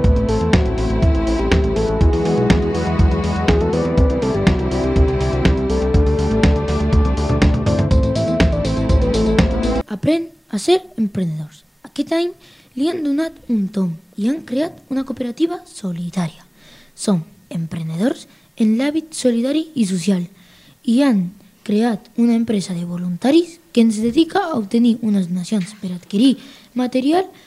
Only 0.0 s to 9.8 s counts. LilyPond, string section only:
\new Staff \with { instrumentName = "String section" } { \time 4/4 \key a \dorian \tempo 4 = 122 << { <c' e'>1 | <e fis b fis'>1 | <d c' e'>1 | <a d'>1 |
<c' e'>1 | } \\ { a1 | gis1 | g1~ | g1 |
a1 | } >> }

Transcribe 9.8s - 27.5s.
aprèn a ser emprenedors. Aquest any li han donat un tom i han creat una cooperativa solidària. Som emprenedors en l'hàbit solidari i social i han creat una empresa de voluntaris que ens dedica a obtenir unes donacions per adquirir material